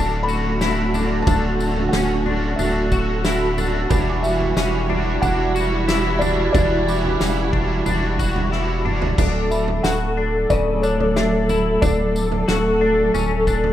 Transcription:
Already playing: D1 D3 A3 C#4 D4 F#4 A4 A5
0.23 B5
0.28 F#4, tambourine
0.59 A3 C#4 E4 F#4, snare, tambourine
0.63 A4
0.94 D4, floor tom, tambourine
1.22 D3 A3 A5
1.27 D1 C#4 D4 F#4 A4, kick, floor tom, tambourine
1.60 tambourine
1.76 floor tom
1.89 D1 A3 F#5, snare
1.93 C#4 F#4 A4, tambourine
2.26 D4, floor tom
2.56 D1 A3 C#4 D4 E5, floor tom, tambourine
2.61 F#4 A4
2.92 F#4, kick, tambourine
3.24 A3 C#4 E4 F#4 A4, snare, tambourine
3.58 D4, floor tom, tambourine
3.89 E1 E3 G3 D4 E4 F#4 B5, kick, floor tom, tambourine
4.10 D6
4.23 E5, tambourine
4.40 floor tom
4.55 E1 G3 C#4 D4 E4, snare, tambourine
4.60 F#4
4.89 D4, floor tom
5.22 E1 G3 D4 E4 F#5, kick, floor tom, tambourine
5.26 F#4
5.55 F#4, tambourine
5.88 G3 D4 E4 E6, snare, tambourine
5.93 F#4
6.19 D4 D5, floor tom, tambourine
6.52 E1 E3 G3 D4 E4 D5, kick, floor tom, tambourine
6.56 F#4
6.88 D6, tambourine
7.05 floor tom
7.10 F#6
7.18 E1 C#3 G3 E4, snare, tambourine
7.23 F#4
7.53 D4, kick, floor tom
7.85 E1 G3 D4 E4, floor tom, tambourine
7.89 F#4
8.19 F#4, kick, tambourine
8.36 floor tom
8.50 G3 D4 E4, snare
8.54 F#4
8.85 D4, mid tom
9.02 floor tom
9.18 D1 F#3 A3 D4 A4, kick, floor tom, crash, tambourine
9.51 E5 B5, tambourine
9.68 floor tom
9.83 D1 F#4 F#5, snare, tambourine
10.17 D4
10.50 D1 C#3 D5, kick, floor tom, tambourine
10.82 D4 C#5, tambourine
11.00 C#5, floor tom
11.16 D4 E5, snare, tambourine
11.49 E4, floor tom, tambourine
11.82 D1 D4 D5, kick, floor tom, tambourine
12.16 tambourine
12.32 floor tom
12.48 D1 F#4, snare, tambourine
12.81 D4
13.14 D1 C#4, floor tom, tambourine
13.47 D4, kick, tambourine
13.64 floor tom

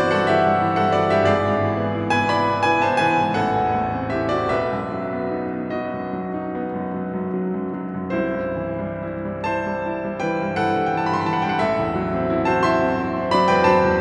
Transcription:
Already playing: G1 G2 E3 B3 C4 E4 F#4 A4 B4 C5 D5
0.11 G2 A4 F#5
0.27 E3 G4 E5
0.46 G2
0.62 E3
0.76 G2 A4 F#5
0.92 E3 F#4 D5
1.10 G2 G4 E5
1.23 G#1 G#4 D5
1.44 G#2
1.61 E3
1.77 B3
1.95 E4
2.10 B3 B4 G#5
2.29 E4 D5 B5
2.49 B3
2.63 E4 B4 G#5
2.82 B3 C5 A5
2.97 E3 B4 G#5
3.19 G#2
3.34 A1 A4 F#5
3.55 E2
3.75 A3
3.94 C4
4.10 E4 G4 E5
4.29 C4 F#4 D5
4.49 B1 B4 E5
4.72 F#2
4.92 F#3
5.13 B3
5.31 D#4
5.53 B3
5.70 F#3 F#4 D#5
5.94 F#2
6.13 F#3
6.34 D#4
6.55 B3
6.74 F#2
6.94 F#3
7.13 F#2
7.34 F#3
7.54 F#2
7.73 F#3
7.94 F#2
8.10 C2 E4 C5
8.33 G2
8.56 E3
8.79 G3
9.03 E4
9.25 G3
9.44 E4 C5 A5
9.67 G3
9.86 E4
10.04 G3
10.20 E3 B4 G5
10.41 G2
10.56 E3 A4 F#5
10.75 G2
10.86 G5
10.93 E3
10.97 A5
11.06 G2 B5
11.13 C6
11.21 B5
11.25 E3 A5
11.33 F#5
11.42 G2 G5
11.49 F#5
11.59 A1 A4 E5
11.79 E2
11.95 F#3
12.14 C4
12.30 E4
12.45 F#4 C5 A5
12.63 E4 E5 C6
12.82 C4
13.00 E4
13.16 C4
13.31 F#3 D5 B5
13.48 E2 B4 G5
13.64 F#3 C5 A5
13.84 E2

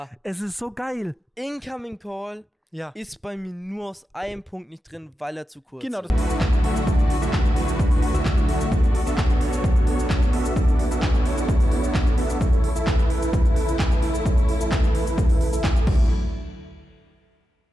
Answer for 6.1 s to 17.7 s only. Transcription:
Already playing: D2 D3 F#3 A3 D4 E4 F#4 B4
6.18 open hi-hat
6.30 shaker
6.41 kick, clap, shaker
6.53 shaker
6.64 D2 A3 D4 E4 F#4 E5, open hi-hat
6.76 shaker
6.87 D2 A3 D4 E4 F#4 D5, kick, shaker
6.99 shaker
7.10 open hi-hat
7.22 D2 A3 D4 E4 F#4 E5, shaker
7.33 D2 A3 D4 E4 F#4 B4, kick, clap, shaker
7.45 shaker
7.56 open hi-hat
7.68 shaker
7.79 kick, shaker
7.91 open hi-hat, shaker
8.02 open hi-hat
8.14 D2 A3 D4 E4 F#4 E5, shaker
8.25 kick, clap, shaker
8.37 D2 A3 D4 E4 F#4 E5, shaker
8.49 D2 A3 D4 E4 F#4 E5, open hi-hat
8.61 shaker
8.72 B3 D4 A4 D5, kick, shaker
8.84 shaker
8.95 open hi-hat
9.06 B3 D4 F#4 A4 E5, shaker
9.18 B3 F#4 A4, kick, clap, shaker
9.30 shaker
9.41 open hi-hat
9.53 shaker
9.64 kick, shaker
9.76 shaker
9.87 open hi-hat
9.99 shaker
10.10 kick, clap, shaker
10.22 shaker
10.33 B3 D4 F#4 A4 E5, open hi-hat
10.45 shaker
10.56 B3 D4 E4 A4 D5, kick, shaker
10.68 shaker
10.79 open hi-hat
10.91 B3 D4 F#4 A4 E5, shaker
11.02 B3 F#4 A4, kick, clap, shaker
11.15 shaker
11.25 open hi-hat
11.38 shaker
11.49 kick, shaker
11.60 open hi-hat, shaker
11.72 open hi-hat
11.84 shaker
11.95 kick, clap, shaker
12.07 shaker
12.18 B3 D4 F#4 A4 E5, open hi-hat
12.30 shaker
12.41 C#3 E3 A3 E4, kick, shaker
12.53 shaker
12.64 open hi-hat
12.76 E4 A4 E5, shaker
12.87 E4 B4, kick, clap, shaker
12.99 shaker
13.10 open hi-hat
13.22 shaker
13.33 kick, shaker
13.45 shaker
13.56 open hi-hat
13.68 shaker
13.79 kick, clap, shaker
13.91 shaker
14.02 E4 A4 E5, open hi-hat
14.15 shaker
14.26 E4 A4 C#5, kick, shaker
14.38 shaker
14.49 open hi-hat
14.60 E4 A4 E5, shaker
14.72 E4 A4 B4, kick, clap, shaker
14.84 shaker
14.95 open hi-hat
15.07 shaker
15.18 kick, shaker
15.29 open hi-hat, shaker
15.41 open hi-hat
15.53 E4 A4 E5, shaker
15.64 kick, clap, shaker
15.76 E4 A4 E5, shaker
15.87 D2 D3 F#3 A3 D4 E4 F#4 D5, kick, crash

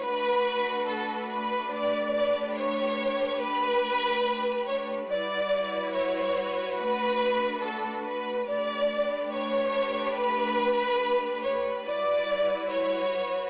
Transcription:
Already playing: B4
0.03 A3 D4 F#4 B4
0.87 A4
1.30 B4
1.72 G4 D5
2.57 C#5
3.41 B4
4.68 C#5
5.10 G3 E4 F#4 B4 D5
5.94 C#5
6.79 A3 D4 B4
7.63 A4
8.06 B4
8.48 A3 D4 G4 B4 D5
9.33 C#5
10.17 B4
11.44 C#5
11.86 G3 E4 F#4 D5
12.70 C#5

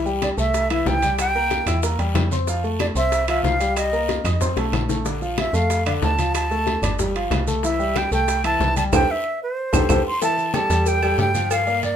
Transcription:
Already playing: C2
0.05 G3 G4 G5, high conga, maracas
0.22 D5, high bongo, high conga, high timbale, short guiro, claves, maracas
0.37 C2 A3 A4 E5 A5, short guiro, maracas
0.54 high bongo, high conga, high timbale, long guiro, maracas
0.70 E3 E4 E5, high conga, high timbale, claves, maracas
0.86 C2 G5, high bongo, low bongo, high conga, low timbale, short guiro, maracas
1.02 G3 G4 G5, high conga, high timbale, short guiro, maracas
1.18 G5, high bongo, high conga, high timbale, long guiro, claves, maracas
1.35 A#3 A#4 A#5, high bongo, high conga, maracas
1.50 high bongo, high conga, high timbale, short guiro, maracas
1.67 E2 E4 E5 E6, high bongo, high conga, low conga, high timbale, short guiro, claves, maracas
1.83 A#3 A#4 A#5, high bongo, high conga, long guiro, maracas
1.99 E2 G3 G4 G5, high conga, high timbale, maracas
2.15 F2, high bongo, low bongo, high conga, high timbale, low timbale, short guiro, claves, maracas
2.31 C4 C5 C6, high bongo, high conga, short guiro, maracas
2.47 F3 F4 F5, high bongo, high conga, long guiro, maracas
2.64 A3 A4 A5, high conga, maracas
2.79 D5, high bongo, high conga, high timbale, short guiro, claves, maracas
2.95 C2 C4 C5 E5 C6, short guiro, maracas
3.12 high bongo, high conga, high timbale, long guiro, maracas
3.28 F3 F4 E5 F5, high conga, high timbale, claves, maracas
3.44 C2 F5, high bongo, low bongo, high conga, short guiro, maracas
3.60 G3 G4 G5, high timbale, short guiro, maracas
3.76 D#5, high bongo, high conga, high timbale, long guiro, claves, maracas
3.93 A#3 A#4 A#5, high bongo, high conga, maracas
4.09 high bongo, high conga, high timbale, short guiro, maracas
4.25 F2 D#4 D#5 D#6, high bongo, high conga, low conga, high timbale, short guiro, claves, maracas
4.41 C4 C5 C6, high bongo, high conga, low conga, long guiro, maracas
4.57 B1 A3 A4 A5, high bongo, high conga, high timbale, maracas
4.73 A#1, low bongo, high conga, high timbale, low timbale, short guiro, claves, maracas
4.89 A3 A4 A5, low bongo, high conga, short guiro, maracas
5.05 D3 D4 D5, high bongo, high conga, long guiro, maracas
5.22 F3 F4 F5, high conga, maracas
5.38 E5, high bongo, high conga, high timbale, short guiro, claves, maracas
5.53 F2 A3 A4 F5 A5, short guiro, maracas
5.70 high bongo, high conga, high timbale, long guiro, maracas
5.86 D3 D4 D5 F5, high conga, high timbale, claves, maracas
6.02 D2 A5, high bongo, low bongo, high conga, low timbale, short guiro, maracas
6.18 F3 F4 F5, high conga, high timbale, short guiro, maracas
6.35 A5, high bongo, high conga, high timbale, long guiro, claves, maracas
6.50 A3 A4 A5, high bongo, high conga, maracas
6.67 high bongo, high conga, high timbale, short guiro, maracas
6.82 G1 D4 D5 D6, high bongo, high conga, low conga, high timbale, short guiro, claves, maracas
6.99 G3 G4 G5, high bongo, high conga, low conga, long guiro, maracas
7.15 F3 F4 F5, high conga, high timbale, maracas
7.31 C2, high bongo, low bongo, high conga, high timbale, low timbale, short guiro, claves, maracas
7.47 A3 A4 A5, high bongo, high conga, short guiro, maracas
7.63 E3 E4 E5, high bongo, high conga, long guiro, maracas
7.79 G3 G4 G5, high conga, maracas
7.96 G5, high bongo, high conga, high timbale, short guiro, claves, maracas
8.12 C2 A3 A4 G5 A5, short guiro, maracas
8.28 high bongo, high conga, high timbale, long guiro, maracas
8.44 E3 E4 E5 A5, high conga, high timbale, claves, maracas
8.60 C2, high bongo, low bongo, high conga, short guiro, maracas
8.76 G3 G4 G5 A5, high conga, high timbale, short guiro, maracas
8.92 C2 G4 A4 C5 G5, low bongo, low conga, high timbale, long guiro, claves, maracas
9.11 E5
9.43 C5
9.73 C2 G4 A4 C5, low bongo, low conga, high timbale, long guiro, claves, maracas
9.89 C2 G4 A4 C5, low bongo, low conga, high timbale, long guiro, claves, maracas
10.07 C6
10.22 E3 E4 E5 A5, cowbell, high conga, low agogo, long guiro, maracas
10.38 high conga, maracas
10.54 G3 G4 A4 A5, cowbell, high conga, low agogo, short guiro, claves, maracas
10.70 E2 G3 G4 A4, cowbell, low agogo, short guiro, maracas
10.86 G5, cowbell, high conga, long guiro, maracas
11.02 G3 G4 A4, high conga, low agogo, claves, maracas
11.18 G2 G5, cowbell, high conga, low timbale, low agogo, short guiro, maracas
11.34 F3 F4 F5, high conga, short guiro, maracas
11.51 F5, cowbell, high conga, low agogo, long guiro, claves, maracas
11.67 A#3 A#4 D5, high conga, maracas
11.83 D5, cowbell, high conga, low agogo, short guiro, maracas

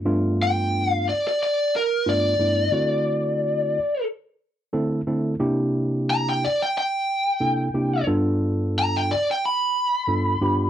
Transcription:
0.05 G2 A3 B3 D4 F4
0.43 G5
0.91 F5
1.09 D5
1.28 D5
1.43 D5
1.76 A#4
2.06 G2 A3 B3 D4 F4 D5
2.39 G2 A3 B3 D4 E4
2.72 D3 A3 C4 E4 F#4
4.73 D3 A3 C4 E4 A4
5.07 D3 A3 C4 E4 A4
5.40 C3 A#3 D4 E4 G4
6.10 A#5
6.29 G5
6.45 D5
6.62 G5
6.78 G5
7.40 C3 A#3 D4 E4 A4
7.74 C3 A#3 D4 E4 G4
8.07 G2 B3 D4 F4 A4
8.79 A#5
8.97 G5
9.12 D5
9.31 G5
9.45 B5
10.08 G2 B3 D4 F4 A4
10.41 G2 B3 D4 F4 G4

